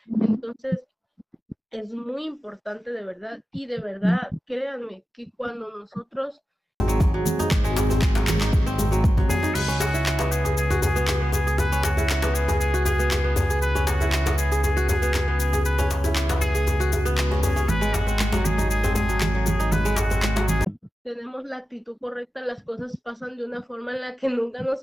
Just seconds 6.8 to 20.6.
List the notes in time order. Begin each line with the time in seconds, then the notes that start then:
Already playing: G#1 G#3 C4 D#4 F#4 G#4
6.88 F#3, shaker
7.00 kick, muted conga, djembe tone, low conga, shaker
7.14 F#3
7.25 muted conga, high conga, low conga, shaker
7.39 D#4, djembe tone, shaker
7.51 G#1, kick, clap, muted conga, high conga, low conga, shaker
7.64 G#3, djembe tone, shaker
7.76 djembe slap, shaker
7.90 C4, muted conga, djembe tone, shaker
8.02 kick, clap, high conga, shaker
8.15 F#3, djembe slap, muted conga, shaker
8.27 clap, high conga, djembe tone, low conga, shaker
8.41 D#4, clap, muted conga, shaker
8.53 kick, high conga, djembe tone, shaker
8.66 C4, muted conga, shaker
8.78 djembe tone, high conga, shaker
8.92 F#3, shaker
9.04 kick, muted conga, high conga, shaker
9.17 F#3, kick, djembe tone, low conga
9.29 G#4, muted conga, djembe bass, shaker
9.43 D#4, djembe tone, shaker
9.54 C#2 G#3 C#4 E4 B4, crash, djembe tone, shaker
9.68 C#4, shaker
9.80 F#4, djembe slap, djembe tone, shaker
9.94 E4, shaker
10.06 clap, shaker
10.19 B3, djembe slap, djembe tone, shaker
10.31 G#4, shaker
10.45 G#4, djembe tone, shaker
10.57 G#4, shaker
10.70 F#4, djembe tone, shaker
10.82 G#4, djembe bass, shaker
10.96 B3, shaker
11.07 clap, djembe tone, shaker
11.22 B3
11.32 G#4, djembe tone, shaker
11.47 G#4, shaker
11.58 B4, djembe tone, shaker
11.72 C#4, shaker
11.83 F#4, djembe slap, shaker
11.97 E4, djembe tone, shaker
12.10 clap, shaker
12.22 B3, djembe slap, djembe tone, shaker
12.35 G#4, shaker
12.48 G#4, djembe tone, shaker
12.60 G#4, shaker
12.74 F#4, shaker
12.85 G#4, djembe tone, shaker
12.99 B3, shaker
13.11 clap, djembe tone, shaker
13.24 B3
13.36 G#4, djembe tone, djembe bass, shaker
13.50 G#4, shaker
13.62 B4, shaker
13.75 C#4, djembe tone, shaker
13.87 F#4, djembe slap, shaker
14.00 E4, djembe tone, shaker
14.12 clap, shaker
14.26 B3, djembe slap, djembe tone, shaker
14.38 G#4, shaker
14.52 G#4, shaker
14.64 G#4, djembe tone, shaker
14.77 F#4, shaker
14.89 G#4, djembe tone, djembe bass, shaker
15.02 B3, shaker
15.14 clap, djembe tone, shaker
15.28 B3
15.40 G#4, shaker
15.53 G#4, djembe tone, shaker
15.65 B4, shaker
15.79 C#4, djembe tone, shaker
15.91 djembe slap, shaker
16.04 E4, djembe tone, shaker
16.16 clap, shaker
16.29 B3, djembe slap, shaker
16.41 G#4, djembe tone, shaker
16.55 G#4, shaker
16.67 djembe tone, shaker
16.80 F#4, shaker
16.93 djembe tone, shaker
17.05 B3, shaker
17.18 clap, shaker
17.31 C#4, djembe tone
17.43 C#4 G#4, djembe bass, shaker
17.56 C#4, djembe tone, shaker
17.68 G#1 C4 F#4 B4 A5, muted conga, djembe tone, high conga, low conga, shaker
17.81 G#3, shaker
17.94 F#4, djembe slap, djembe tone, shaker
18.07 C4, muted conga, shaker
18.19 clap, high conga, shaker
18.32 F#3, djembe slap, muted conga, djembe tone, shaker
18.45 G#4, high conga, low conga, shaker
18.58 D#4, muted conga, djembe tone, shaker
18.70 G#4, high conga, shaker
18.83 C4, muted conga, djembe tone, shaker
18.95 G#4, high conga, djembe bass, shaker
19.09 F#3, shaker
19.21 clap, muted conga, djembe tone, low conga, shaker
19.35 F#3
19.46 G#4, muted conga, djembe tone, high conga, low conga, shaker
19.60 D#4, shaker
19.72 B4, muted conga, high conga, djembe tone, low conga, shaker
19.85 G#3, shaker
19.97 F#4, djembe slap, shaker
20.10 C4, muted conga, djembe tone, shaker
20.22 clap, high conga, shaker
20.36 F#3, muted conga, djembe slap, djembe tone, shaker
20.48 G#4, high conga, low conga, shaker
20.61 D#4, muted conga, djembe tone